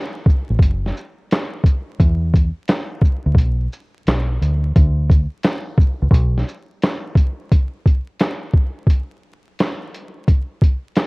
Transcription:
0.26 kick, shaker
0.50 A1
0.59 F#1, kick, closed hi-hat
0.86 snare
0.97 shaker
1.31 snare, clap, closed hi-hat
1.64 kick, closed hi-hat, shaker
2.00 E2, kick, closed hi-hat
2.34 kick, closed hi-hat, shaker
2.68 snare, clap, closed hi-hat
3.02 kick, shaker
3.26 D2
3.35 B1, kick, closed hi-hat
3.72 shaker
4.07 B1, snare, clap, closed hi-hat
4.41 D2, closed hi-hat, shaker
4.76 D2, kick, closed hi-hat
5.10 kick, closed hi-hat, shaker
5.43 snare, clap, closed hi-hat
5.78 kick, shaker
6.02 C#2
6.11 B1, kick, closed hi-hat
6.38 snare
6.48 shaker
6.82 snare, clap, closed hi-hat
7.16 kick, closed hi-hat, shaker
7.52 kick, closed hi-hat
7.86 kick, closed hi-hat
8.20 snare, clap, closed hi-hat
8.54 kick
8.87 kick, closed hi-hat
9.59 snare, clap, closed hi-hat
9.94 closed hi-hat
10.28 kick, closed hi-hat
10.62 kick, closed hi-hat
10.95 snare, clap, closed hi-hat

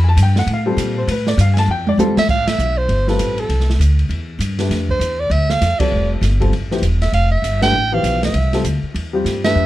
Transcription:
Already playing: F2
0.09 A5
0.17 G2, hi-hat pedal, ride
0.23 G5
0.36 F#5, snare
0.46 A2, ride
0.53 F5
0.66 G3 C4 F4 A4
0.77 A#2, hi-hat pedal, ride
0.98 C5
1.07 A2 B4, ride
1.27 D5, snare
1.38 G2 F5, hi-hat pedal, ride
1.54 G#5, snare, ride
1.58 A5
1.68 F2 G5
1.87 D5, high tom
1.97 E2 G3 C4 F4 A4, hi-hat pedal, high tom
2.16 E5, muted upright bass stroke, snare
2.29 A1 F5, kick, crash
2.48 E5, snare, ride
2.59 B1, hi-hat pedal
2.78 C5
2.89 G1, ride
3.08 G3 C4 F4 A4 B4, snare
3.19 A1, hi-hat pedal, ride
3.38 A4, ride
3.49 C2, ride
3.60 snare
3.70 snare
3.79 D2, hi-hat pedal, ride
3.99 ride
4.09 E2, ride
4.39 G2, hi-hat pedal, ride
4.59 A3 D4 G4 B4, snare, ride
4.69 F2, snare, ride
4.89 C5, kick
4.99 E2, hi-hat pedal, ride
5.20 D5
5.30 D2 E5, ride
5.50 F5, snare
5.61 F2, snare, hi-hat pedal, ride
5.79 G3 C4 F4 A4 D5, muted upright bass stroke, kick, ride
5.92 F1
6.21 G1, snare, hi-hat pedal, ride
6.40 G3 C4 F4 A4, kick, ride
6.53 A1, ride
6.71 F3 B3 E4 G4, snare
6.82 E1, hi-hat pedal, ride
7.02 E5, snare, ride
7.12 F1 F5, ride
7.31 E5
7.42 G1, hi-hat pedal, ride
7.62 A3 D4 G4 B4 G5, snare, ride
7.72 A1
7.92 E3 F3 B3 G4 F5
8.03 B1, hi-hat pedal, ride
8.23 E5, snare, ride
8.34 C2, ride
8.53 G3 C4 F4 A4, snare, ride
8.64 D2, hi-hat pedal, ride
8.83 muted upright bass stroke
8.94 E2, ride
9.13 G3 C4 F4 G4
9.24 G2, snare, hi-hat pedal, ride
9.44 A3 D4 G4 B4 E5, snare, ride
9.55 F2

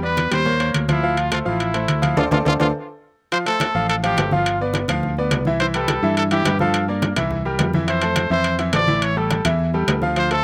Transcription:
Already playing: E2
0.02 B3 B4 D5, high conga
0.17 high conga, high timbale
0.31 D#2 G3 G4 C5 G5, high conga, low conga, high timbale
0.45 A#3 A#4 C#5, high conga, low conga
0.60 A#3 A#4 C#5, high conga, high timbale
0.74 D2, high conga, high timbale
0.88 F3 E4 F4 F5, high conga, high timbale
1.03 F3 F4 F5, high conga
1.17 F4, high conga, high timbale
1.31 A3 F4 A4 C5, high conga, high timbale
1.45 A1 F3 E4 F4 F5, high conga
1.60 high conga, high timbale
1.74 A3 A4 C5, high conga, high timbale
1.88 D2, high conga, high timbale
2.02 F3 F4 F5, high conga, high timbale
2.17 D2 F4 A4 C5 D5, high conga, high timbale
2.31 D2 F4 A4 C5 D5, high conga, high timbale
2.45 D2 F4 A4 C5 D5, high conga, high timbale
2.60 D2 F4 A4 C5 D5, high conga, high timbale
3.32 F3 F4 C5 F5, high conga, high timbale
3.46 A3 A4 C5, high conga, high timbale
3.60 high conga, high timbale, low timbale
3.75 A1 F3 F4 F5
3.89 A4, high conga, high timbale
4.03 F3 F4 G4 F5, high conga, high timbale
4.17 G1 A3 A4 C5, high conga, high timbale, low timbale
4.31 F3 F4 F5, high conga
4.46 high conga, high timbale
4.60 B3 B4 D5, high conga
4.74 high conga, high timbale, low timbale
4.88 D2 F3 F4 F5, low conga, high timbale
5.03 high conga, low conga
5.17 B3 B4 D5, high conga
5.31 C2, high conga, high timbale, low timbale
5.45 E3 E4 E5, high conga
5.60 E3 E4 C5 E5, high timbale
5.74 G3 G4 A4 B4, high conga, high timbale
5.88 high conga, high timbale, low timbale
6.03 G2 E3 E4 E5
6.16 A4, high conga, high timbale
6.31 E3 E4 G4 E5, high conga, high timbale
6.45 G2 G3 G4 B4, high conga, high timbale, low timbale
6.59 F3 F4 A4 F5, high conga
6.74 high conga, high timbale
6.88 A#3 A#4 D5, high conga
7.02 high conga, high timbale, low timbale
7.16 C2 E3 E4 E5, low conga, high timbale
7.31 high conga, low conga
7.45 G3 G4 A#4, high conga
7.59 F2, high conga, high timbale, low timbale
7.73 E3 E4 E5, high conga
7.88 E3 E4 C5 E5, high timbale
8.02 A3 A4 C5, high conga, high timbale
8.16 high conga, high timbale, low timbale
8.30 F2 E3 E4 C5 E5
8.44 high conga, high timbale
8.59 E3 E4 E5, high conga, high timbale
8.73 A1 A3 A4 C5 D5, high conga, high timbale, low timbale
8.87 E3 E4 E5, high conga
9.02 C#5, high conga, high timbale
9.16 G3 G4 A4, high conga
9.31 high conga, high timbale, low timbale
9.45 E2 E3 E4 E5, low conga, high timbale
9.59 high conga
9.73 G3 G4 A4, high conga
9.88 D2, high conga, high timbale, low timbale
10.02 F3 F4 F5, high conga
10.16 F3 F4 C5 F5, high timbale
10.31 A3 A4 C5, high conga, high timbale

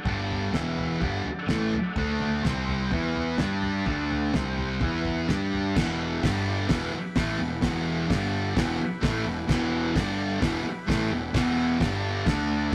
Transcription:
Already playing: D4 G4 D5
0.05 G1 G2 D3 G3, kick, floor tom
0.31 floor tom
0.51 E1 E2 B2 E3 E4 B4 E5, snare, floor tom
0.78 floor tom
0.99 G1 G2 D3 G3 D4 G4 D5, kick, floor tom
1.24 muted picked electric bass stroke, muted distorted electric guitar stroke, floor tom
1.47 A1 A2 E3 A3, snare, floor tom
1.70 muted picked electric bass stroke, muted distorted electric guitar stroke, floor tom
1.95 D2 D3 A3 D4 A4 D5, kick, floor tom
2.20 floor tom
2.43 C2 C3 G3 C4 G4 C5, snare, floor tom
2.68 floor tom
2.91 E2 E3 B3 E4 B4, kick, floor tom
3.15 floor tom
3.38 G2 G3 D4 G4 D5, snare, floor tom
3.62 floor tom
3.85 D2 D3 A3 D4 A4 D5, kick, floor tom
4.11 floor tom
4.33 C2 C3 G3 C4 G4 C5, snare, floor tom
4.58 floor tom
4.80 E2 E3 B3 E4 B4, kick, floor tom
5.05 kick, floor tom
5.26 G2 G3 D4 G4 D5, snare, floor tom
5.53 floor tom
5.75 E1 E2 B2 E3 E4, kick, snare, crash
5.79 G4 B4
6.23 G1 G2 D3 G3 D4 G4 D5, kick, snare, open hi-hat
6.66 E1 E2 B2 E4 G4 B4, kick, snare, open hi-hat
6.70 E3
6.93 muted distorted electric guitar stroke, muted picked electric bass stroke
7.16 A1 A2 E3 A3, kick, snare, open hi-hat
7.39 E1 E2 B2
7.62 E1 E2 B2 E3, kick, snare, open hi-hat
8.08 G1 G2 D3 G3 D4 G4 D5, kick, snare, open hi-hat
8.53 E1 E2 B2 E3 E4 G4 B4, kick, open hi-hat
8.57 snare
8.79 muted distorted electric guitar stroke, muted picked electric bass stroke
9.02 A1 A2 E3 A3, kick, snare, open hi-hat
9.25 E1 E2 B2
9.47 E1 E2 B2 E3, kick, snare, crash
9.95 G1 G2 D3 G3 D4 G4 D5, kick, snare, open hi-hat
10.41 E1 E2 B2 E3 E4 G4 B4, kick, snare, open hi-hat
10.64 muted distorted electric guitar stroke, muted picked electric bass stroke
10.87 A1 A2 E3 A3, kick, snare, open hi-hat
11.11 E1 E2 B2
11.34 E1 E2 B2 E3, kick, snare, open hi-hat
11.79 G1 G2 D3 G3 D4 G4 D5, kick, snare, open hi-hat
12.26 D2 D3 A3 D4 A4 D5, kick, snare, open hi-hat
12.71 E2 E4 G4

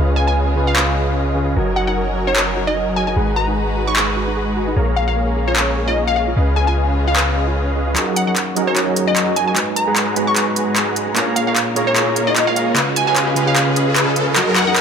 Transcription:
Already playing: C#2 C#3 G#3 B3 C#4 F4 G#4 B4 D#5 F5
0.00 B4
0.16 G#5
0.28 G#5
0.55 C#3 C#4 F4 B4
0.67 F5
0.76 clap
1.35 C#3 C#4 F4 B4
1.56 F#1 F#3 C#4 D#4 F#4 A#4 D#5 G#5
1.76 F#4 F#5
1.87 D#4 F#5
1.96 A#4
2.16 F#4
2.27 D#4 C#5
2.36 A#4, clap
2.56 F#4
2.67 D#4 D#5
2.76 A#4
2.96 F#4 G#5
3.07 D#4 G#5
3.16 G#1 G#3 D#4 F#4 G#4 B4 F#5 A#5
3.36 F#4 A#5
3.47 D#4
3.56 G#4
3.76 F#4
3.87 D#4 C#6
3.96 G#4, clap
4.16 F#4
4.27 D#4
4.36 G#4
4.56 F#4
4.68 D#4
4.76 A#1 A#3 C#4 G#4 A#4 C#5 F5 A#5
4.96 G#4 F5
5.08 F4 F5
5.16 A#4
5.36 G#4
5.48 F4 C#5
5.56 A#4, clap
5.77 G#4
5.88 F4 D#5
5.97 A#4
6.07 F5
6.16 G#4 F5
6.28 F4
6.36 C#2 C#3 B3 C#4 F4 G#4 B4 D#5 F5
6.56 G#4 G#5
6.67 F4 G#5
6.76 B4
6.96 G#4
7.07 F4 F5
7.16 B4, clap
7.36 G#4
7.47 F4
7.56 B4
7.76 G#4
7.87 F4
7.94 F#2 D#3 F#3 A#3 C#4 D#4 F#4 G#4 D#5 A#5, clap, closed hi-hat, riser
7.98 A#4
8.16 F#5, closed hi-hat
8.27 F#3 F#4 G#4 D#5 F#5 A#5
8.36 clap, closed hi-hat
8.55 F#3 C#4 D#4 F#4 G#4 A#4 D#5 A#5, closed hi-hat
8.67 C#5
8.76 clap, closed hi-hat
8.96 closed hi-hat
9.07 D#5
9.16 clap, closed hi-hat
9.36 G#5, closed hi-hat
9.48 G#5
9.54 G#2 F#3 G#3 B3 D#4 F#4 G#4 B4, clap, closed hi-hat
9.76 A#5, closed hi-hat
9.87 G#3 G#4 B4 F#5 A#5
9.96 clap, closed hi-hat
10.15 G#3 D#4 F#4 G#4 B4 F#5 A#5, closed hi-hat
10.27 C#6
10.36 clap, closed hi-hat
10.56 closed hi-hat
10.76 clap, closed hi-hat
10.96 closed hi-hat
11.14 A#2 G#3 A#3 C#4 F4 G#4 A#4 C#5 F5 A#5, clap, closed hi-hat
11.18 C#5
11.36 F5, closed hi-hat
11.47 A#3 G#4 C#5 F5 A#5
11.56 clap, closed hi-hat
11.75 A#3 F4 G#4 C#5 F5 A#5, closed hi-hat
11.87 C#5
11.96 clap, closed hi-hat
12.16 closed hi-hat
12.27 D#5
12.36 clap, closed hi-hat
12.47 F5
12.56 F5, closed hi-hat
12.74 C#3 C#4 F4 B4, clap, closed hi-hat
12.78 B4
12.96 G#5, closed hi-hat
13.07 C#4 G#4 B4 D#5 F5 G#5
13.16 clap, closed hi-hat
13.35 C#3 C#4 F4 G#4 B4 D#5 F5, closed hi-hat
13.47 F5
13.56 clap, closed hi-hat
13.76 closed hi-hat
13.96 clap, closed hi-hat
14.16 closed hi-hat
14.36 F#2 F#3 D#4 F#4 G#4 A#4 D#5 A#5, clap, closed hi-hat
14.56 F#4 F#5, clap, closed hi-hat
14.67 F#3 D#4 F#4 G#4 D#5 F#5 A#5
14.76 A#4, clap, closed hi-hat

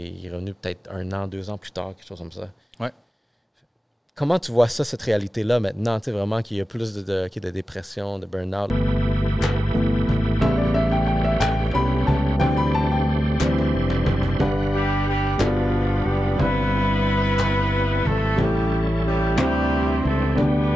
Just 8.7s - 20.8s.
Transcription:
Already playing: G1 E3 A3 B3 E4 G4 B4 E5
8.77 cajon slap
9.10 cajon slap
9.41 G1, cajon slap, clap
9.74 G1 E3 A3 B3, cajon slap
10.08 G#1, cajon bass
10.39 A1 C#3 G3 A3 B3 C#4 G4 B4 E5, cajon bass
10.58 D5
10.74 E5
10.92 G5
11.07 G5, cajon slap
11.24 E5
11.40 A1 G5, cajon slap, clap
11.73 C2 G3 B3 C#4 B5
12.07 C#2 A5, cajon bass
12.38 D2 E3 G3 A3 C4 D4 G4 C5 G5, cajon bass
12.57 B5
12.75 A5
12.92 G5
13.07 cajon slap
13.40 D2 E3 G3 C4 D4 E4 C5, cajon slap, clap
13.58 cajon slap
13.74 F1, cajon slap
13.90 cajon slap
14.06 F#1, cajon bass
14.23 cajon bass
14.39 G1 G2 G3 D4 B4 F#5, cajon bass
14.73 G3 G4, cajon slap
15.05 G3 G4, cajon slap
15.37 G1 B2 G3 D4 F4 B4, cajon slap, clap
15.41 F3 B3 D4 F4 A4
15.48 B4
15.73 cajon slap
16.06 F#1 G3 G4, cajon slap
16.36 G1 G2 G3 C4 E4 B4, cajon bass
16.40 G3 B3 C4 D4 E4 B4
16.48 E4
16.72 cajon slap
17.39 cajon slap, clap
18.06 G#1 A3 A4, cajon bass
18.35 A1 A2 G3 C4 C#4 E4 G4, cajon bass
18.40 G3 C#4 E4 G4 A4
18.44 C#4
18.72 cajon slap
19.04 G3 G4, cajon slap
19.36 D2 C3 E3 G3 C4 D4 E4 F#4 C5, cajon slap, clap
19.40 G3 G4
20.04 C#2 A3 A4, cajon slap
20.36 D2 D3 G3 B3 D4 G4 D5, cajon bass
20.40 B3 D4 B4
20.71 cajon slap

